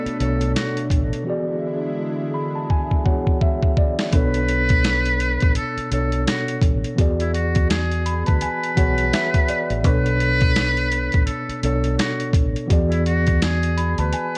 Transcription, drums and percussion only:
0.06 closed hi-hat medium
0.20 closed hi-hat medium
0.41 closed hi-hat medium
0.56 snare loud
0.56 closed hi-hat loud
0.77 closed hi-hat medium
0.90 kick medium
0.90 closed hi-hat medium
1.13 closed hi-hat medium
2.70 kick medium
2.91 kick medium
3.06 kick medium
3.27 kick medium
3.41 kick medium
3.63 kick medium
3.77 kick loud
3.99 snare loud
4.13 kick loud
4.13 closed hi-hat medium
4.34 closed hi-hat medium
4.48 closed hi-hat medium
4.69 kick medium
4.69 closed hi-hat medium
4.84 snare loud
4.84 closed hi-hat medium
5.05 closed hi-hat medium
5.20 closed hi-hat medium
5.40 kick loud
5.40 closed hi-hat medium
5.55 closed hi-hat medium
5.78 closed hi-hat medium
5.92 closed hi-hat medium
6.12 closed hi-hat medium
6.27 snare loud
6.27 closed hi-hat loud
6.48 closed hi-hat medium
6.62 kick loud
6.62 closed hi-hat medium
6.84 closed hi-hat medium
6.98 kick loud
6.98 closed hi-hat medium
7.20 closed hi-hat medium
7.34 closed hi-hat medium
7.55 kick medium
7.55 closed hi-hat medium
7.70 snare loud
7.70 closed hi-hat medium
7.92 closed hi-hat medium
8.06 closed hi-hat medium
8.26 kick medium
8.26 closed hi-hat medium
8.41 closed hi-hat medium
8.64 closed hi-hat medium
8.77 kick loud
8.77 closed hi-hat medium
8.98 closed hi-hat medium
9.13 snare loud
9.13 closed hi-hat loud
9.34 kick loud
9.34 closed hi-hat medium
9.48 closed hi-hat medium
9.70 closed hi-hat medium
9.84 kick loud
9.84 closed hi-hat loud
10.06 closed hi-hat medium
10.20 closed hi-hat medium
10.41 kick medium
10.41 closed hi-hat medium
10.56 snare loud
10.56 closed hi-hat loud
10.77 closed hi-hat medium
10.92 closed hi-hat medium
11.12 kick loud
11.12 closed hi-hat medium
11.27 closed hi-hat medium
11.50 closed hi-hat medium
11.63 closed hi-hat medium
11.84 closed hi-hat medium
11.99 snare loud
11.99 closed hi-hat loud
12.20 closed hi-hat medium
12.33 kick loud
12.33 closed hi-hat medium
12.56 closed hi-hat medium
12.70 kick loud
12.70 closed hi-hat medium
12.92 closed hi-hat medium
13.06 closed hi-hat medium
13.27 kick medium
13.27 closed hi-hat medium
13.42 snare loud
13.42 closed hi-hat medium
13.63 closed hi-hat medium
13.78 closed hi-hat medium
13.98 closed hi-hat medium
14.12 closed hi-hat medium

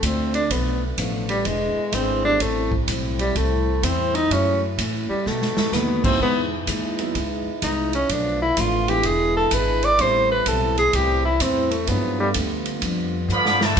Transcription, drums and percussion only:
0.03 kick soft
0.03 hi-hat pedal medium
0.03 ride medium
0.34 ride soft
0.50 kick soft
0.50 ride medium
0.98 kick soft
0.98 hi-hat pedal medium
0.98 ride medium
1.29 ride medium
1.45 kick soft
1.45 ride medium
1.93 kick soft
1.93 hi-hat pedal medium
1.93 ride medium
2.40 kick soft
2.40 ride medium
2.72 kick medium
2.88 kick soft
2.88 hi-hat pedal medium
2.88 ride medium
3.19 ride soft
3.36 kick soft
3.36 ride medium
3.83 kick soft
3.83 hi-hat pedal medium
3.83 ride medium
4.15 ride soft
4.31 kick soft
4.31 ride medium
4.78 kick soft
4.78 hi-hat pedal medium
4.78 ride medium
5.26 snare medium
5.42 snare medium
5.57 snare medium
5.73 snare medium
5.73 hi-hat pedal medium
6.04 kick medium
6.04 crash medium
6.20 kick soft
6.67 kick soft
6.67 hi-hat pedal medium
6.67 ride medium
6.99 ride soft
7.15 kick soft
7.15 ride medium
7.62 kick soft
7.62 hi-hat pedal medium
7.62 ride medium
7.93 ride soft
8.09 kick soft
8.09 ride medium
8.57 kick soft
8.57 hi-hat pedal medium
8.57 ride medium
8.88 ride medium
9.03 kick soft
9.03 ride medium
9.51 kick soft
9.51 hi-hat pedal medium
9.51 ride medium
9.83 ride medium
9.99 kick soft
9.99 ride medium
10.46 kick soft
10.46 hi-hat pedal medium
10.46 ride medium
10.78 ride soft
10.93 kick soft
10.93 ride medium
11.40 kick soft
11.40 hi-hat pedal medium
11.40 ride medium
11.71 ride soft
11.87 kick soft
11.87 ride medium
12.34 kick soft
12.34 hi-hat pedal medium
12.34 ride medium
12.66 ride soft
12.82 kick soft
12.82 ride medium
13.30 hi-hat pedal medium
13.46 snare medium
13.61 snare medium

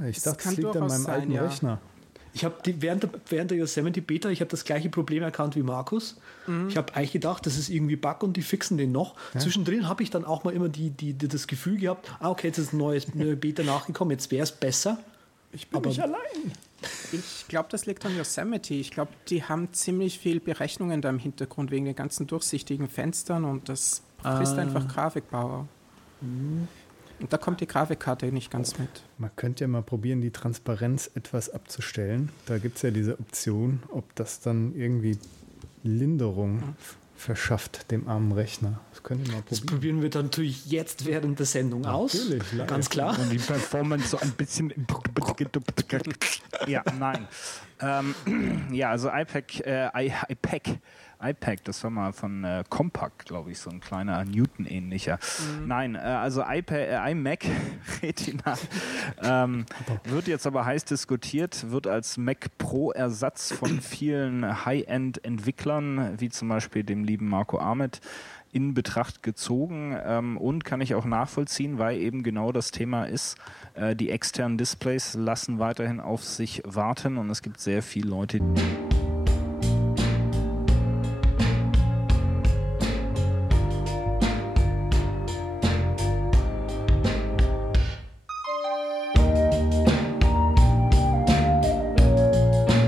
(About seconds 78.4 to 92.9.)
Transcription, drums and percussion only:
78.56 snare medium
78.56 closed hi-hat medium
78.91 kick medium
78.91 closed hi-hat medium
79.27 kick medium
79.27 closed hi-hat medium
79.62 closed hi-hat medium
79.97 snare medium
79.97 closed hi-hat loud
80.32 closed hi-hat medium
80.68 kick loud
80.68 closed hi-hat medium
81.04 closed hi-hat medium
81.23 kick medium
81.39 snare loud
81.39 closed hi-hat medium
81.74 kick medium
81.74 closed hi-hat medium
82.10 kick medium
82.10 closed hi-hat medium
82.45 kick medium
82.45 closed hi-hat medium
82.80 snare loud
82.80 closed hi-hat loud
83.16 closed hi-hat medium
83.51 kick medium
83.51 closed hi-hat medium
83.70 closed hi-hat medium
83.86 closed hi-hat medium
84.21 snare medium
84.21 closed hi-hat medium
84.56 kick medium
84.56 closed hi-hat medium
84.92 kick medium
84.92 snare soft
84.92 closed hi-hat medium
85.28 closed hi-hat medium
85.62 snare loud
85.62 closed hi-hat medium
85.98 closed hi-hat medium
86.33 kick loud
86.33 closed hi-hat medium
86.68 closed hi-hat medium
86.88 kick medium
87.04 snare medium
87.04 closed hi-hat medium
87.39 kick medium
87.39 closed hi-hat medium
87.75 kick loud
87.75 crash medium
89.16 kick loud
89.16 closed hi-hat medium
89.35 closed hi-hat medium
89.51 closed hi-hat medium
89.71 closed hi-hat medium
89.86 snare loud
89.86 closed hi-hat medium
90.21 kick loud
90.21 closed hi-hat medium
90.57 kick loud
90.57 snare soft
90.57 closed hi-hat loud
90.92 kick loud
90.92 closed hi-hat medium
91.27 snare loud
91.27 closed hi-hat loud
91.62 closed hi-hat medium
91.98 kick loud
91.98 closed hi-hat medium
92.17 closed hi-hat medium
92.33 closed hi-hat medium
92.53 closed hi-hat medium
92.68 snare loud
92.68 closed hi-hat medium

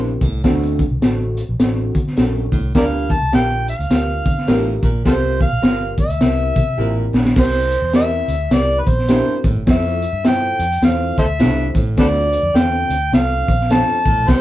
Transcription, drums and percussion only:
0.21 kick medium
0.21 closed hi-hat medium
0.44 kick loud
0.44 snare loud
0.44 closed hi-hat medium
0.63 closed hi-hat soft
0.79 kick medium
0.79 closed hi-hat medium
1.02 snare loud
1.02 closed hi-hat medium
1.37 closed hi-hat medium
1.60 snare loud
1.60 closed hi-hat loud
1.95 kick medium
1.95 closed hi-hat medium
2.07 snare soft
2.17 snare loud
2.17 closed hi-hat medium
2.52 kick medium
2.52 closed hi-hat medium
2.75 kick loud
2.75 snare loud
2.75 closed hi-hat medium
3.10 kick medium
3.10 closed hi-hat medium
3.33 snare loud
3.33 closed hi-hat medium
3.68 closed hi-hat medium
3.80 closed hi-hat medium
3.91 snare loud
3.91 closed hi-hat loud
4.26 kick medium
4.26 closed hi-hat medium
4.38 snare soft
4.48 snare loud
4.48 closed hi-hat medium
4.83 kick medium
4.83 closed hi-hat medium
5.06 kick loud
5.06 snare loud
5.06 closed hi-hat medium
5.41 kick loud
5.41 closed hi-hat medium
5.63 snare loud
5.63 closed hi-hat medium
5.98 kick medium
5.98 closed hi-hat medium
6.10 closed hi-hat medium
6.21 snare loud
6.21 closed hi-hat loud
6.56 kick loud
6.56 closed hi-hat medium
7.14 snare loud
7.25 snare loud
7.36 kick loud
7.36 snare loud
7.36 crash loud
7.71 closed hi-hat medium
7.94 snare loud
7.94 closed hi-hat medium
8.28 closed hi-hat medium
8.51 snare loud
8.51 closed hi-hat loud
8.86 kick medium
8.86 closed hi-hat medium
8.99 snare soft
9.08 snare loud
9.08 closed hi-hat medium
9.44 kick loud
9.44 closed hi-hat medium
9.67 kick loud
9.67 snare loud
9.67 closed hi-hat medium
10.02 closed hi-hat medium
10.25 snare loud
10.25 closed hi-hat medium
10.60 closed hi-hat medium
10.72 closed hi-hat medium
10.83 snare loud
10.83 closed hi-hat loud
11.18 kick loud
11.18 closed hi-hat medium
11.40 snare loud
11.40 closed hi-hat medium
11.75 kick medium
11.75 closed hi-hat medium
11.97 kick loud
11.97 snare loud
11.97 closed hi-hat loud
12.33 closed hi-hat medium
12.56 snare loud
12.56 closed hi-hat medium
12.90 closed hi-hat medium
13.13 snare loud
13.13 closed hi-hat loud
13.48 kick medium
13.48 closed hi-hat medium
13.61 snare soft
13.70 snare loud
13.70 closed hi-hat medium
14.05 kick medium
14.05 closed hi-hat medium
14.28 kick loud
14.28 snare loud
14.28 closed hi-hat loud

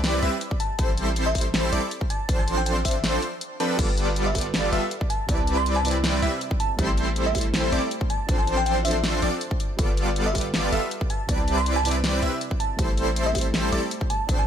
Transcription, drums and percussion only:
0.04 snare loud
0.04 closed hi-hat medium
0.23 closed hi-hat medium
0.41 closed hi-hat medium
0.51 kick loud
0.60 closed hi-hat medium
0.79 kick loud
0.79 closed hi-hat medium
0.97 closed hi-hat medium
1.16 closed hi-hat medium
1.35 kick medium
1.35 closed hi-hat medium
1.35 open hi-hat medium
1.41 closed hi-hat medium
1.54 snare loud
1.54 closed hi-hat medium
1.73 closed hi-hat medium
1.91 closed hi-hat medium
2.01 kick loud
2.10 closed hi-hat medium
2.29 kick loud
2.29 closed hi-hat medium
2.48 closed hi-hat medium
2.66 closed hi-hat medium
2.85 kick medium
2.85 closed hi-hat medium
2.85 open hi-hat loud
2.91 closed hi-hat medium
3.04 snare loud
3.04 closed hi-hat medium
3.22 closed hi-hat medium
3.41 closed hi-hat medium
3.60 closed hi-hat medium
3.79 kick loud
3.79 closed hi-hat medium
3.79 crash medium
3.98 closed hi-hat medium
4.16 closed hi-hat medium
4.35 kick medium
4.35 closed hi-hat medium
4.35 open hi-hat medium
4.41 closed hi-hat medium
4.54 snare loud
4.54 closed hi-hat medium
4.73 closed hi-hat medium
4.91 closed hi-hat medium
5.01 kick loud
5.10 closed hi-hat medium
5.29 kick loud
5.29 closed hi-hat medium
5.47 closed hi-hat medium
5.66 closed hi-hat medium
5.85 closed hi-hat medium
5.85 open hi-hat medium
5.91 closed hi-hat medium
6.04 snare loud
6.04 closed hi-hat medium
6.22 closed hi-hat medium
6.41 closed hi-hat medium
6.51 kick loud
6.60 closed hi-hat medium
6.79 kick loud
6.79 closed hi-hat medium
6.97 closed hi-hat medium
7.16 closed hi-hat medium
7.35 kick medium
7.35 closed hi-hat medium
7.35 open hi-hat medium
7.41 closed hi-hat medium
7.54 snare loud
7.54 closed hi-hat medium
7.72 closed hi-hat medium
7.91 closed hi-hat medium
8.01 kick loud
8.10 closed hi-hat medium
8.29 kick loud
8.29 closed hi-hat medium
8.47 closed hi-hat medium
8.66 closed hi-hat medium
8.85 closed hi-hat medium
8.85 open hi-hat medium
8.91 closed hi-hat medium
9.04 snare loud
9.04 closed hi-hat medium
9.22 closed hi-hat medium
9.41 closed hi-hat medium
9.51 kick loud
9.60 closed hi-hat medium
9.79 kick loud
9.79 closed hi-hat medium
9.97 closed hi-hat medium
10.16 closed hi-hat medium
10.35 kick medium
10.35 closed hi-hat medium
10.35 open hi-hat medium
10.41 closed hi-hat medium
10.54 snare loud
10.54 closed hi-hat medium
10.73 closed hi-hat medium
10.91 closed hi-hat medium
11.01 kick loud
11.10 closed hi-hat medium
11.29 kick loud
11.29 closed hi-hat medium
11.48 closed hi-hat medium
11.66 closed hi-hat medium
11.85 closed hi-hat medium
11.85 open hi-hat loud
11.91 closed hi-hat medium
12.04 snare loud
12.04 closed hi-hat medium
12.23 closed hi-hat medium
12.41 closed hi-hat medium
12.51 kick loud
12.60 closed hi-hat medium
12.79 kick loud
12.79 closed hi-hat medium
12.98 closed hi-hat medium
13.16 closed hi-hat medium
13.35 kick medium
13.35 closed hi-hat medium
13.35 open hi-hat loud
13.41 closed hi-hat medium
13.54 snare loud
13.54 closed hi-hat medium
13.73 closed hi-hat medium
13.91 closed hi-hat medium
14.01 kick loud
14.10 closed hi-hat medium
14.29 kick loud
14.29 closed hi-hat medium

